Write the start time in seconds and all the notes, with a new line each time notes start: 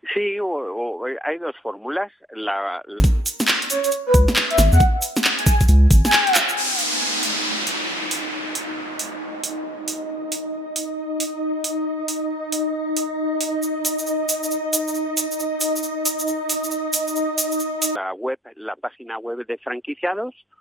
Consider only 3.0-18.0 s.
3.04 kick, closed hi-hat, shaker
3.26 open hi-hat, shaker
3.40 snare, closed hi-hat, shaker
3.47 clap, shaker
3.62 closed hi-hat
3.70 C#5, open hi-hat, shaker
3.84 C#5, closed hi-hat, shaker
3.91 closed hi-hat, shaker
4.06 B4
4.14 C#2, kick, open hi-hat, shaker
4.28 snare, closed hi-hat, shaker
4.36 clap, shaker
4.50 E5, closed hi-hat
4.58 G#1, snare, open hi-hat, shaker
4.72 E2 F#5, shaker
4.80 kick, closed hi-hat, shaker
5.02 open hi-hat, shaker
5.16 snare, closed hi-hat, shaker
5.24 clap, shaker
5.38 G#5, closed hi-hat
5.46 G#5, kick, open hi-hat, shaker
5.61 kick, closed hi-hat, shaker
5.68 C#2, closed hi-hat, shaker
5.91 G#1, kick, open hi-hat, shaker
6.05 G#5, snare, closed hi-hat, shaker
6.12 clap, shaker
6.27 closed hi-hat
6.35 clap, open hi-hat, shaker
6.49 closed hi-hat, shaker
6.56 D#4 D#5, downlifter
6.79 open hi-hat
7.23 open hi-hat
7.67 open hi-hat
8.11 open hi-hat
8.55 open hi-hat
8.99 open hi-hat
9.44 open hi-hat
9.88 open hi-hat
10.32 open hi-hat
10.76 open hi-hat
11.20 open hi-hat
11.64 open hi-hat
12.08 open hi-hat
12.52 open hi-hat
12.97 open hi-hat
13.41 open hi-hat
13.63 shaker
13.85 open hi-hat, shaker
13.99 shaker
14.07 shaker
14.29 open hi-hat, shaker
14.43 shaker
14.51 shaker
14.73 open hi-hat, shaker
14.88 shaker
14.95 shaker
15.17 open hi-hat, shaker
15.31 shaker
15.40 shaker
15.60 open hi-hat, shaker
15.76 shaker
15.83 shaker
16.05 open hi-hat, shaker
16.19 shaker
16.27 shaker
16.49 open hi-hat, shaker
16.64 shaker
16.71 shaker
16.93 open hi-hat, shaker
17.08 shaker
17.16 shaker
17.38 open hi-hat, shaker
17.52 shaker
17.60 shaker
17.82 open hi-hat, shaker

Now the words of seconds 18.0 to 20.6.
web, la página web de franquiciados